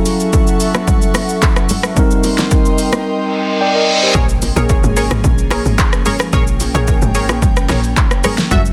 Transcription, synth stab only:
4.15 4.25 G#4 loud
4.15 4.25 A#4 medium
4.15 4.26 C#5 loud
4.56 4.93 G#4 medium
4.56 4.94 A#4 medium
4.56 4.94 C#5 medium
4.96 5.22 G#4 medium
4.96 5.22 A#4 medium
4.96 5.22 C#5 medium
5.51 5.62 G#4 medium
5.51 5.62 A#4 medium
5.51 5.62 C#5 medium
6.06 6.16 G#4 medium
6.06 6.16 A#4 medium
6.06 6.17 C#5 medium
6.33 6.44 G#4 loud
6.33 6.44 A#4 medium
6.33 6.44 C#5 loud
6.74 7.12 G#4 medium
6.74 7.12 A#4 medium
6.74 7.12 C#5 medium
7.15 7.40 G#4 medium
7.15 7.40 A#4 medium
7.15 7.40 C#5 medium
7.69 7.80 G#4 medium
7.69 7.80 A#4 medium
7.69 7.80 C#5 medium
8.24 8.34 G#4 medium
8.24 8.35 A#4 medium
8.24 8.35 C#5 medium
8.51 8.62 F#4 loud
8.51 8.62 A4 medium
8.51 8.62 E5 loud

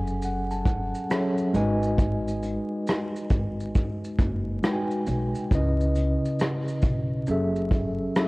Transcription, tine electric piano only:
0.00 0.12 F#3 medium
0.00 0.12 C#4 medium
0.00 0.13 G#4 medium
0.00 0.13 A4 medium
0.00 0.13 F#5 loud
0.00 0.19 G#5 medium
0.24 0.50 F#5 medium
0.51 0.65 A5 medium
0.65 1.06 F#5 medium
1.10 1.54 F#3 medium
1.10 1.54 C#4 medium
1.10 1.55 G#4 medium
1.10 1.55 A4 medium
1.10 1.55 C#5 medium
1.10 1.52 E5 medium
1.53 3.20 G#3 loud
1.53 3.21 D#4 medium
1.53 3.21 F#4 medium
1.53 3.21 B4 medium
1.53 1.95 D#5 medium
1.53 3.22 G#5 loud
4.63 5.46 G#3 medium
4.63 5.47 D#4 medium
4.63 5.47 F#4 medium
4.63 5.47 B4 medium
4.63 4.73 G5 medium
4.73 5.51 G#5 medium
5.52 7.18 C#3 medium
5.52 7.19 C#4 medium
5.52 7.19 E4 medium
5.52 7.19 B4 medium
5.52 7.20 D#5 loud
7.28 8.11 F#3 medium
7.28 8.11 C#4 medium
7.28 8.12 G#4 medium
7.28 8.12 A4 medium
7.28 8.13 E5 loud
8.17 8.28 F#3 medium
8.17 8.28 C#4 medium
8.17 8.28 G#4 medium
8.17 8.28 A4 medium
8.17 8.28 E5 medium

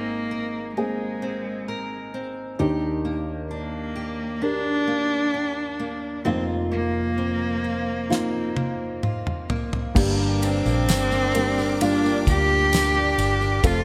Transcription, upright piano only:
0.00 2.10 G#1 soft
0.00 2.10 G#2 soft
0.00 0.23 A#3 medium
0.00 0.23 C4 medium
0.00 0.23 G#4 medium
0.77 2.50 A#3 medium
0.77 2.51 C4 soft
0.77 2.51 G#4 medium
2.59 6.22 D#2 medium
2.59 6.22 D#3 medium
2.59 4.33 D4 medium
2.59 4.33 D#4 medium
2.59 4.33 G4 medium
4.42 6.17 D4 medium
4.42 6.17 G4 soft
4.42 6.17 A#4 medium
6.25 9.91 F1 soft
6.25 9.91 F2 soft
6.25 8.00 A#3 medium
6.25 8.00 D#4 medium
6.25 8.01 F4 medium
8.09 9.86 A#3 medium
8.09 9.86 D#4 medium
8.09 9.87 F4 medium
9.95 11.30 G2 medium
9.95 11.27 G3 medium
9.95 11.27 A#3 medium
9.95 11.27 D4 medium
9.95 11.28 G4 medium
11.34 11.78 G3 medium
11.34 11.78 A#3 medium
11.34 11.79 D4 medium
11.34 11.79 A#4 medium
11.81 13.55 G3 medium
11.81 13.55 A#3 medium
11.81 13.55 D4 medium
11.81 13.55 F4 medium
13.63 13.84 A3 medium
13.63 13.84 C4 medium
13.63 13.84 F4 medium
13.63 13.84 A4 medium

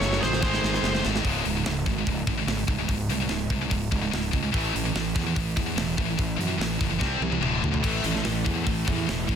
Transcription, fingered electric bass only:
0.00 0.19 F#1 medium
0.23 0.41 A1 medium
0.43 0.61 G#1 loud
0.63 0.81 G#1 medium
0.83 1.02 F#1 medium
1.05 1.23 G#1 medium
1.25 1.41 C#1 medium
1.46 1.62 C#1 medium
1.66 1.83 C#1 medium
1.86 2.03 G#1 medium
2.07 2.24 C#1 medium
2.27 2.44 G#1 medium
2.46 2.64 G#1 medium
2.68 2.85 C#1 medium
2.89 3.06 C#1 medium
3.08 3.26 C2 medium
3.29 3.47 C#1 medium
3.50 3.68 C2 medium
3.71 3.89 C#1 medium
3.92 4.09 C#1 medium
4.12 4.30 C#1 medium
4.33 4.50 C#2 medium
4.54 4.71 A1 loud
4.75 4.92 A1 medium
4.95 5.12 A1 medium
5.15 5.33 E2 medium
5.36 5.54 A1 loud
5.57 5.74 E2 medium
5.76 5.94 E1 medium
5.98 6.15 A1 medium
6.19 6.36 A1 medium
6.38 6.56 F#2 medium
6.59 6.77 A1 medium
6.80 6.98 F#1 medium
7.01 7.18 C2 medium
7.20 7.38 C2 medium
7.41 7.59 D1 medium
7.61 7.79 D2 medium
7.84 8.01 A1 medium
8.04 8.21 A1 medium
8.25 8.42 A1 medium
8.46 8.63 E2 medium
8.67 8.84 A1 medium
8.88 9.05 E2 medium
9.08 9.25 E1 medium
9.29 9.36 A1 medium

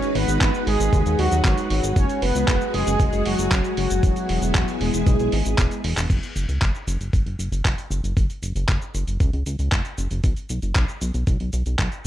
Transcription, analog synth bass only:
0.15 0.25 G#1 loud
0.28 0.38 G#1 medium
0.41 0.51 G#1 loud
0.67 0.77 G#1 medium
0.80 0.90 G#1 medium
0.93 1.03 D#2 loud
1.06 1.16 D#2 medium
1.19 1.29 D#2 medium
1.32 1.42 D#2 medium
1.44 1.55 G#1 loud
1.71 1.81 G#1 medium
1.83 1.93 G#1 medium
1.96 2.06 F#1 loud
2.22 2.32 F#1 loud
2.35 2.45 C#2 medium
2.48 2.58 F#1 loud
2.74 2.84 F#1 medium
2.87 2.97 F#1 medium
3.00 3.10 F#1 loud
3.13 3.23 F#1 medium
3.26 3.36 F#1 medium
3.39 3.49 F#1 medium
3.51 3.61 F#1 loud
3.77 3.87 F#1 medium
3.90 4.00 F#1 medium
4.03 4.13 E1 loud
4.29 4.39 E1 loud
4.42 4.52 E1 medium
4.55 4.65 E1 loud
4.81 4.91 E1 loud
4.94 5.04 E1 medium
5.07 5.17 B1 loud
5.20 5.30 B1 medium
5.33 5.43 G#1 medium
5.46 5.56 G#1 medium
5.58 5.68 E1 loud
5.84 5.94 E1 loud
5.97 6.07 E1 medium
6.10 6.20 F#1 medium
6.36 6.46 F#1 loud
6.49 6.59 C#2 medium
6.62 6.72 F#1 loud
6.87 6.98 F#1 medium
7.00 7.10 F#1 medium
7.13 7.23 F#1 loud
7.26 7.36 F#1 medium
7.39 7.49 F#1 medium
7.52 7.62 F#1 medium
7.65 7.75 F#1 loud
7.90 8.01 F#1 medium
8.04 8.14 F#1 medium
8.17 8.27 F#1 loud
8.42 8.53 F#1 medium
8.55 8.66 F#1 medium
8.69 8.79 F#1 loud
8.95 9.05 F#1 medium
9.07 9.17 F#1 medium
9.20 9.30 C#2 loud
9.33 9.43 C#2 medium
9.46 9.56 C#2 medium
9.59 9.69 C#2 medium
9.72 9.82 F#1 loud
9.98 10.08 F#1 medium
10.11 10.21 F#1 medium
10.24 10.34 B1 loud
10.50 10.60 B1 medium
10.63 10.73 F#1 medium
10.76 10.86 B1 loud
11.01 11.12 B1 medium
11.14 11.24 B1 medium
11.27 11.37 B1 loud
11.40 11.50 B1 medium
11.53 11.63 B1 medium
11.66 11.76 B1 medium
11.79 11.89 B1 loud

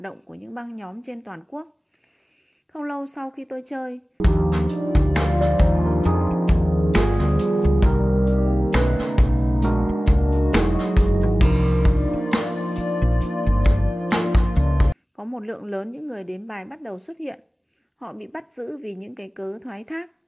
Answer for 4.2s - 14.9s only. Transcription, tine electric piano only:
4.25 6.00 F3 medium
4.25 5.13 D4 medium
4.25 5.14 D#4 medium
4.25 5.14 G4 medium
5.15 5.38 F5 medium
5.41 5.59 F4 medium
5.41 5.59 D5 medium
5.61 5.84 D#4 medium
5.61 5.83 C5 medium
5.86 6.28 D4 medium
5.86 6.27 A#4 medium
6.05 6.94 F3 medium
6.05 6.94 C4 medium
6.05 6.94 D#4 medium
6.05 6.95 G#4 medium
6.94 7.83 G3 medium
6.94 7.84 B3 medium
6.94 7.84 F4 medium
6.94 7.84 G#4 medium
7.84 8.73 G3 medium
7.84 8.73 C4 medium
7.84 8.73 D#4 medium
7.84 8.74 A#4 medium
8.73 9.62 A3 medium
8.73 9.63 C#4 medium
8.73 8.80 D4 medium
8.73 9.63 B4 medium
8.81 9.66 D#4 medium
9.63 10.52 G#3 medium
9.63 10.52 D4 medium
9.63 10.52 F#4 medium
9.63 10.53 A#4 medium
10.52 11.42 F#3 medium
10.52 11.42 D#4 medium
10.52 11.42 E4 medium
10.52 11.42 G#4 medium
11.42 14.92 F3 medium
11.42 14.92 D4 medium
11.42 14.92 D#4 medium
11.42 14.92 A#4 medium

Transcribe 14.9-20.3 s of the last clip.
có một lượng lớn những người đếm bài bắt đầu xuất hiện. Họ bị bắt giữ vì những cái cớ thoái thác,